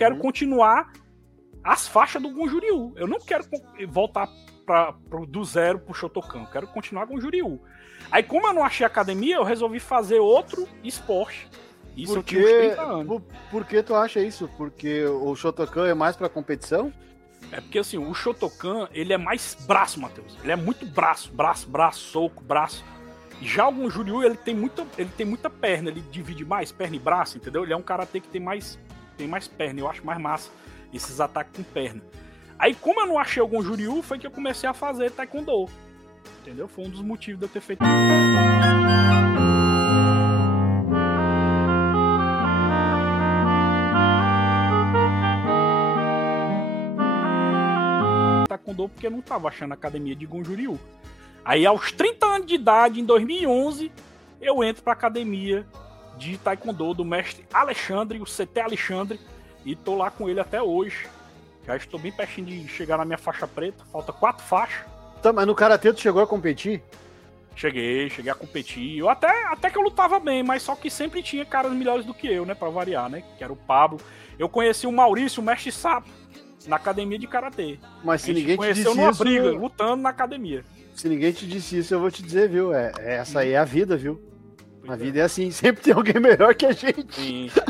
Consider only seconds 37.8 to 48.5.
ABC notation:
X:1
M:3/4
L:1/8
Q:1/4=118
K:Fdor
V:1 name="Violin"
b'3 a' g' e' | f'4 z2 | c4 c2 | B4 B2 |
B4 B2 | B2 B3 z | f4 f2 |]
V:2 name="Cor anglais"
F6 | A4- A z | D E2 F A G | F E D E D2 |
F G2 A B G | A2 G2 z2 | D E G F A2 |]
V:3 name="Viola"
D E F F3 | C4- C z | C4 C2 | D4 D2 |
D4 D2 | E2 E3 z | C4 C2 |]
V:4 name="Harp"
[B,Fd]6 | [F,Fc]6 | [CFA]6 | [B,DF]4 [B,DF]2 |
[B,D]6 | [B,Eg]2 [B,EG]4 | [A,CF]4 [A,CF]2 |]
V:5 name="Harp" clef=bass
B,,4 G,,2 | F,,2 C,2 G,,2 | F,,6 | F,,6 |
G,,6 | E,4 G,2 | F,4 A,,2 |]
V:6 name="Cello" clef=bass
B,,2 A,,2 G,,2 | F,,2 A,,2 G,,2 | F,,6 | F,,6 |
G,,6 | E,4 G, z | F,4 A,,2 |]